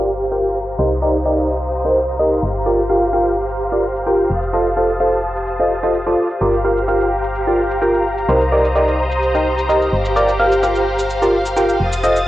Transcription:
Already playing: G1 F4 G4 A#4 C5 D5 F5 A#5, downlifter
0.21 shaker
0.32 F4 G4 A#4 G5, shaker
0.44 shaker
0.68 shaker
0.78 C2 D#4 G4 A#4 C5 D#6, shaker
0.91 shaker
1.02 D#4 G4 A#4 D5
1.15 shaker
1.25 D#4 G4 A#4 D5, shaker
1.38 shaker
1.61 shaker
1.73 shaker
1.85 D#4 G4 A#4 C5, shaker
2.08 shaker
2.19 D#4 G4 A#4 D#5, shaker
2.32 shaker
2.43 G1 G4 F5
2.55 shaker
2.66 F4 G4 A#4 D5, shaker
2.79 shaker
2.89 F4 G4 A#4 F5
3.02 shaker
3.13 F4 G4 A#4 F5, shaker
3.26 shaker
3.49 shaker
3.60 shaker
3.72 F4 G4 A#4 D5, shaker
3.96 shaker
4.07 F4 G4 A#4 G5, shaker
4.19 shaker
4.30 F1 D#6 A6
4.43 shaker
4.53 F4 A4 C5 D#5, shaker
4.59 A5
4.66 shaker
4.77 F4 A4 C5 F5
4.90 shaker
5.00 F4 A4 C5 F5, shaker
5.13 shaker
5.36 shaker
5.48 shaker
5.60 F4 A4 C5 D#5, shaker
5.83 F4 A4 C5 D#5, shaker
5.94 shaker
6.06 F4 A4 C5 D5, shaker
6.30 shaker
6.41 G1 F4 G4 A#4 D5 F5 A#5, shaker
6.54 shaker
6.64 F4 G4 A#4 F5
6.77 shaker
6.88 F4 G4 A#4 F5, shaker
7.01 shaker
7.06 A#5
7.24 shaker
7.35 shaker
7.47 F4 G4 A#4 D5, shaker
7.71 shaker
7.82 F4 G4 A#4 G5, shaker
7.94 shaker
8.18 shaker
8.28 C2 D#4 G4 A#4 C5 D#6, shaker
8.41 shaker
8.46 C5
8.52 D#4 G4 A#4 D5
8.65 shaker
8.75 D#4 G4 A#4 D5, shaker
8.88 shaker
9.11 shaker
9.22 shaker
9.35 D#4 G4 A#4 C5, shaker
9.58 shaker
9.69 D#4 G4 A#4 D#5, shaker
9.82 shaker
9.93 G1 G4 F5
10.05 shaker
10.16 F4 G4 A#4 D5, shaker
10.29 shaker
10.39 F4 G4 A#4 F5
10.45 F5
10.52 shaker
10.63 F4 G4 A#4 F5, shaker
10.75 shaker
10.99 shaker
11.10 shaker
11.22 F4 G4 A#4 D5, shaker
11.46 shaker
11.57 F4 G4 A#4 G5, shaker
11.69 shaker
11.80 F1 D#6 A6
11.93 shaker
12.03 F4 A4 C5 D#5, shaker
12.16 shaker

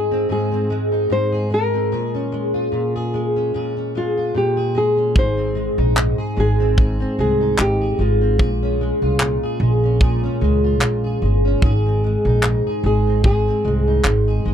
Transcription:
Already playing: G#2 G#3 C4 D#4 G#4
0.12 C4
0.29 G#2 G#4
0.52 C4
0.70 G#3
0.92 D#4
1.10 G#2 C5
1.32 G#4
1.50 G#3 A#4
1.74 C4
1.92 A#2 G#4
2.14 C#4
2.32 G#3
2.54 F4
2.72 A#2
2.96 G#4
3.14 G#3
3.36 C#4
3.54 A#2 G#4
3.77 C#4
3.95 G#3 F4
4.17 F4
4.35 A#2 G4
4.57 G#4
4.75 G#3 G#4
4.97 C#4
5.15 G#1 G#2 G#4 C5, kick
5.37 C4
5.55 G#3
5.78 A#1 D#4
5.97 G#2, clap
6.18 G#4
6.37 G#1 G#3 G#4
6.60 C4
6.78 G#2 G#4, kick
7.00 C4
7.19 C2 G#3 G#4
7.41 D#4
7.58 G#1 G#2 G4, clap
7.81 G#4
7.99 G#1 G#3 F4
8.22 C4
8.39 A#1 A#2 G#4, kick
8.63 C#4
8.81 G#3
9.02 C2 F4
9.20 A#2, clap
9.43 G#4
9.60 A#1 G#3
9.84 C#4
10.00 A#2 G#4, kick
10.24 C#4
10.41 C#2 G#3
10.64 F4
10.81 A#1 A#2, clap
11.04 G#4
11.22 G1 G#3
11.45 C#4
11.62 G#1 G#2 G#4, kick
11.86 C4
12.04 G#3
12.25 A#1 D#4
12.43 G#2, clap
12.67 G#4
12.83 G#1 G#3 G#4
13.07 C4
13.24 G#2 G#4, kick
13.48 C4
13.65 C2 G#3
13.87 D#4
14.04 G#1 G#2, clap
14.28 G#4
14.45 G#1 G#3

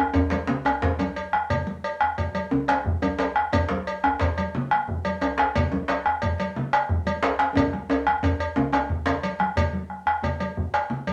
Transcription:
0.14 bombo low, cowbell, djembe slap, djembe tone, djembe bass
0.30 cowbell, djembe slap, high conga
0.47 djembe slap, low conga
0.65 bombo rim, cowbell, djembe tone
0.82 bombo rim, bombo low, djembe slap, djembe bass
0.99 bombo rim, cowbell, djembe tone, high conga, djembe bass
1.16 cowbell, djembe slap
1.33 bombo rim, djembe slap, high conga
1.50 bombo low, cowbell, high conga, low conga, djembe bass
1.67 high conga
1.84 cowbell
2.01 bombo rim, djembe tone
2.18 bombo low, cowbell, high conga
2.34 cowbell, djembe slap, high conga
2.51 djembe tone, low conga
2.68 bombo rim, cowbell, djembe slap, high conga
2.85 bombo low, djembe slap, djembe bass
3.02 cowbell, djembe tone, high conga
3.19 bombo rim, cowbell, djembe slap
3.36 bombo rim, djembe slap
3.53 bombo low, cowbell, djembe tone, high conga, djembe bass, low conga
3.69 djembe slap, high conga
3.87 cowbell
4.04 bombo rim, djembe tone
4.19 bombo low, cowbell, djembe slap, high conga, djembe bass
4.37 cowbell, djembe slap, high conga
4.55 low conga
4.71 bombo rim, djembe slap, high conga
4.87 bombo low, djembe slap, djembe bass
5.04 cowbell, djembe tone, high conga
5.21 bombo rim, cowbell, djembe tone
5.38 bombo rim, djembe slap
5.55 bombo low, cowbell, high conga, djembe bass, low conga
5.72 djembe tone, high conga
5.88 cowbell, djembe slap
6.06 bombo rim, djembe tone
6.22 bombo low, cowbell, djembe slap, high conga, djembe bass
6.38 cowbell, djembe slap, high conga
6.56 low conga
6.73 bombo rim, cowbell, djembe slap
6.89 bombo low, djembe slap, djembe bass
7.06 cowbell, djembe tone, high conga
7.23 bombo rim, cowbell, djembe slap
7.39 bombo rim, djembe slap
7.56 bombo low, cowbell, djembe slap, djembe tone, high conga, djembe bass, low conga
7.73 bombo rim, high conga
7.90 cowbell, djembe tone, high conga
8.07 bombo rim, djembe tone, high conga
8.23 bombo low, cowbell, djembe tone, high conga, djembe bass
8.40 cowbell, djembe slap
8.56 bombo rim, djembe tone, low conga
8.72 bombo rim, cowbell, djembe tone
8.89 bombo low, djembe slap, djembe bass, low conga
9.06 cowbell, djembe slap, djembe tone, low conga
9.23 cowbell, high conga
9.39 bombo rim, djembe slap, high conga
9.56 bombo low, cowbell, djembe slap, djembe bass, low conga
9.73 high conga
9.90 bombo rim
10.06 bombo rim, djembe slap, djembe tone
10.22 bombo rim, cowbell, high conga, djembe bass, low conga
10.40 cowbell, djembe slap, high conga
10.57 bombo low, djembe slap, high conga
10.74 bombo rim, cowbell
10.89 bombo rim, djembe slap, high conga, low conga
11.07 cowbell, djembe tone, high conga

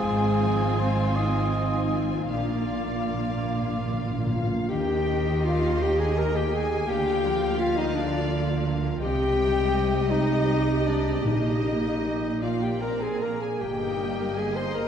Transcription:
Already playing: F2 G#3 C4 F4 G#4 C5 G#5
0.07 G#1 G#2
0.43 F3
0.79 G#3 C4 C5
1.15 D#4 F4 D#5
1.52 C5
1.91 F4
2.30 A#1 A#2 A#3 D4 F4 D5 F5
2.39 A#2
2.55 A#2
2.64 A#2
2.72 A#2 A#3
2.80 A#2
2.88 A#2
2.96 A#2
3.04 A#2
3.12 A#2 F3
3.20 A#2
3.29 A#2
3.37 A#2
3.45 A#2
3.53 A#2 F4
3.60 A#2
3.69 A#2
3.76 A#2
3.85 A#2
3.92 A#2 A#4
4.01 A#2
4.10 A#2
4.18 A#2
4.27 A#2
4.31 A#2 F4 F5
4.43 A#2
4.50 A#2
4.58 A#2
4.69 D#2 D#3 A#3 G4 D#5 G5
5.09 D#4
5.45 F4 G4 F5
5.82 G4 G5 A#5
5.99 G#4 G#5
6.18 A#4 D#5 A#5
6.36 G4 G5
6.54 G4 G#4 G#5
6.88 D2 D3 F4 G4 F5 G5
7.25 F3
7.59 F4 A#4 F5
7.77 D#4 D#5
7.94 D4 D5 F5
8.30 F4
8.66 A#4
9.01 C2 C3 G3 G4 D#5 G5
9.36 G3
9.73 G4
10.10 D#4 D#5
10.48 G4
10.86 D4 D#4 D5
11.24 A#1 A#2 A#3 D#4 D#5
11.63 A#3
12.03 D#4 G4
12.41 A#2 A#3 F4 D5 F5
12.62 G4 G5
12.81 A#3 C4 A#4 A#5
13.02 G#4 G#5
13.21 A#3 D4 A#4 A#5
13.41 G#4 G#5
13.60 G1 G2 A#3 G4 D#5 G5
13.81 D#4
13.99 A#3 G4
14.18 A#4
14.37 G4 G#4 A#4 G#5
14.55 D#4 C5 C6
14.74 G1 G2 A#3 A#4 D#5 A#5

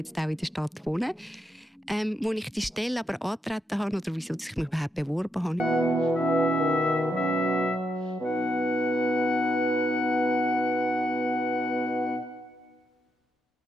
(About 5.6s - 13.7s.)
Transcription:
Already playing: B2 E3 A#3 F#5
5.69 B3
6.14 C#4 E5
6.60 D#3
7.12 F#3 C#4
7.16 E5
8.20 B2 B3 D#4
8.24 F#5

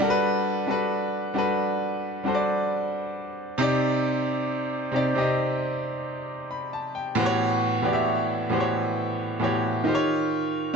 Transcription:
0.00 G3 D4 F#4 A4 A#4
0.10 B4
0.67 G3 D4 F#4 A4
0.71 B4
1.34 G3 D4 F#4 A4
1.38 B4
2.24 G3 D4 F#4 A4
2.28 C5
2.35 D5
3.58 C3 C4 D#4 G4
3.62 D5
4.92 C3 C4 D#4 G4
4.96 D5
5.14 C3 C4 D#4 G4
5.19 D#5
6.51 B5
6.73 A5
6.95 G5
7.15 A2 E3 B3 F#4 G4
7.19 C5
7.26 C#5
7.82 A2 E3 B3 F#4 G4
7.87 D5
7.93 E5
8.49 A2 E3 B3 F#4 G4
8.54 C5
8.60 C#5
9.39 A2 E3 B3 F#4 G4
9.44 C#5
9.84 D#3 D#4 F4 G4
9.88 C5
9.95 C#5

